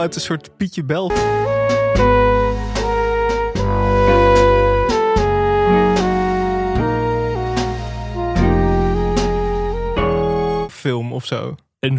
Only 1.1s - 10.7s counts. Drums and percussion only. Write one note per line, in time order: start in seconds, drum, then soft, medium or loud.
1.16 snare soft
1.16 hi-hat pedal soft
1.69 snare soft
1.95 brush sweep soft
1.95 snare soft
2.75 snare medium
2.75 hi-hat pedal medium
3.29 snare soft
3.55 brush sweep soft
3.55 snare soft
4.35 snare soft
4.35 hi-hat pedal medium
4.89 snare soft
5.16 brush sweep soft
5.16 snare soft
5.96 snare soft
5.96 hi-hat pedal medium
6.76 brush sweep soft
7.56 snare soft
7.56 hi-hat pedal medium
8.36 brush sweep soft
8.36 snare soft
9.16 snare soft
9.16 hi-hat pedal medium
9.97 brush sweep soft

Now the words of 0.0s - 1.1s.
uit een soort Pietje Bel